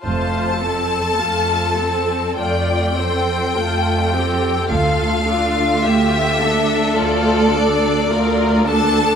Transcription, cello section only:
X:1
M:4/4
L:1/8
Q:1/4=52
K:F
V:1 name="Cello section" clef=bass
F,,2 F,,2 F,,2 F,,2 | D,,2 D,,2 D,,2 D,,2 |]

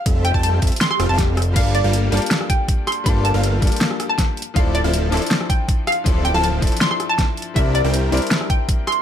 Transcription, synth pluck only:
X:1
M:4/4
L:1/16
Q:1/4=160
K:Dm
V:1 name="Synth pluck"
z2 g a a z3 c' c' z a4 z | f2 d2 z6 g2 z2 c'2 | c'2 a4 z4 z a3 z2 | f2 d2 z6 g2 z2 f2 |
z2 g a a z3 c' c' z a4 z | e2 d2 z6 g2 z2 c'2 |]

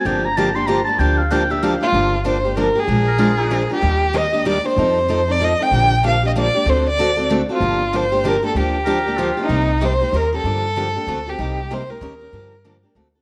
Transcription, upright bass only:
X:1
M:3/4
L:1/8
Q:"Swing" 1/4=191
K:Gm
V:1 name="Upright bass" clef=bass
G,,,6 | D,,6 | G,,,6 | B,,,6 |
E,,6 | F,,6 | B,,,6 | D,,6 |
G,,,6 | D,,6 | C,,4 E,,2 | G,,4 D,,2 |
C,,4 E,,2 | G,,4 D,,2 |]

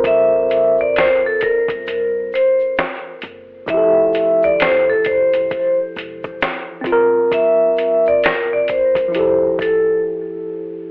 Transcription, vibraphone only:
X:1
M:4/4
L:1/16
Q:"Swing 16ths" 1/4=66
K:F
V:1 name="Vibraphone"
e3 d c A B4 c2 z4 | e3 d c A c3 z6 z | e3 d B d c4 A2 z4 |]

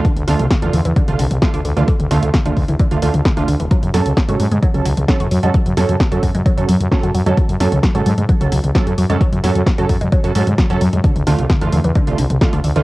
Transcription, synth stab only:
X:1
M:4/4
L:1/16
Q:1/4=131
K:F#m
V:1 name="Synth stab"
z2 [D,A,=F]2 z [D,A,F]2 z2 [D,A,F] z2 [D,A,F]2 z [D,A,F] | z2 [D,A,=F]2 z [D,A,F]2 z2 [D,A,F] [D,A,F] z2 [D,A,F] z2 | z2 [F,CA]2 z [F,CA]2 z2 [F,CA] z2 [F,CA]2 z [F,CA] | z2 [F,CA]2 z [F,CA]2 z2 [F,CA] z2 [F,CA]2 z [F,CA] |
z2 [F,CA]2 z [F,CA]2 z2 [F,CA] z2 [F,CA]2 z [F,CA] | z2 [F,CA]2 z [F,CA]2 z2 [F,CA] [F,CA] z2 [F,CA] z2 | z2 [D,A,=F]2 z [D,A,F]2 z2 [D,A,F] z2 [D,A,F]2 z [D,A,F] |]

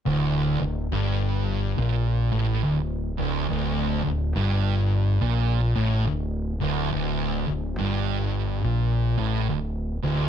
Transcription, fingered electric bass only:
X:1
M:4/4
L:1/8
Q:"Swing" 1/4=70
K:Cdor
V:1 name="Fingered electric bass" clef=bass
D,,, D,,, G,,,2 B,,, A,,, D,,, D,,, | D,,, D,,, G,,,2 B,,, A,,, D,,, D,,, | D,,, D,,, G,,,2 B,,, A,,, D,,, D,,, |]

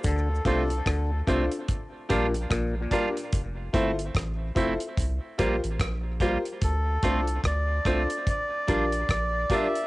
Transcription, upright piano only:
X:1
M:4/4
L:1/8
Q:"Swing 16ths" 1/4=73
K:Dm
V:1 name="Upright piano"
z [DFAc] z [DFAc] z [DFGB] z [DFGB] | z [EFAc] z [EFAc] z [FGBc] z [FGBc] | z [DFAc] z [DFAc] z [DFGB] z [DFGB] |]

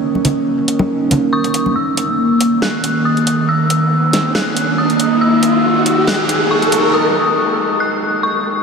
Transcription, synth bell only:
X:1
M:4/4
L:1/8
Q:"Swing 16ths" 1/4=139
K:Ebphr
V:1 name="Synth bell"
z6 [d'e']2 | f'4 g'2 e'2 | f'4 g'2 e'2 | f'4 g'2 d'2 |
e'4 g'2 d'2 |]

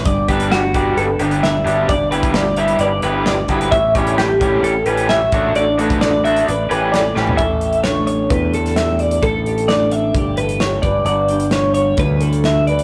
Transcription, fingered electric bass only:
X:1
M:4/4
L:1/8
Q:1/4=131
K:Amix
V:1 name="Fingered electric bass" clef=bass
G,,,4 G,,, G,,,2 G,,, | G,,,4 G,,, G,,,2 G,,, | A,,,4 A,,, A,,,2 A,,, | A,,,4 A,,, A,,,2 A,,, |
A,,,4 E,,4 | A,,,4 G,,,3 G,,, | G,,,4 D,,4 |]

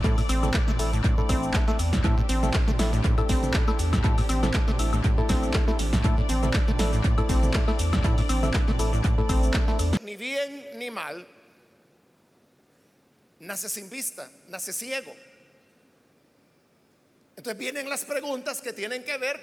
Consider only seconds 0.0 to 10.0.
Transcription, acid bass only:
X:1
M:4/4
L:1/16
Q:"Swing 16ths" 1/4=120
K:Am
V:1 name="Acid bass" clef=bass
A,, A,, C2 G, A, z A,, A,, A,, C2 G, A, z A,, | A,, A,, C2 G, A, z A,, A,, A,, C2 G, A, z A,, | A,, A,, C2 G, A, z A,, A,, A,, C2 G, A, z A,, | A,, A,, C2 G, A, z A,, A,, A,, C2 G, A, z A,, |
A,, A,, C2 G, A, z A,, A,, A,, C2 G, A, z A,, |]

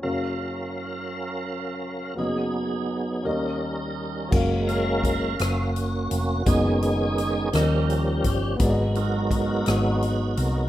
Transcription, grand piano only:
X:1
M:6/8
L:1/8
Q:3/8=56
K:F#
V:1 name="Grand piano"
[CFAe]6 | [B,FGd]3 [C=GAd]3 | [CFAe]6 | [B,FGd]3 [C=GAd]3 |
[B,FG=d^d]6 |]
V:2 name="Grand piano" clef=bass
[F,,,F,,]6 | [F,,,F,,]3 [D,,D,]3 | z6 | z3 D,3 |
G,,3 z3 |]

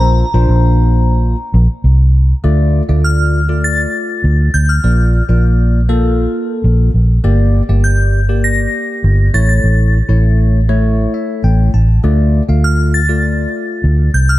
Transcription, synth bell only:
X:1
M:4/4
L:1/16
Q:1/4=100
K:Dm
V:1 name="Synth bell"
b8- b2 z6 | z4 f'4 a'6 g' f'- | f'8- f'3 z4 z | z4 g'4 b'6 a' a'- |
a'8- a'3 z4 z | z4 f'2 a'8 g' f' |]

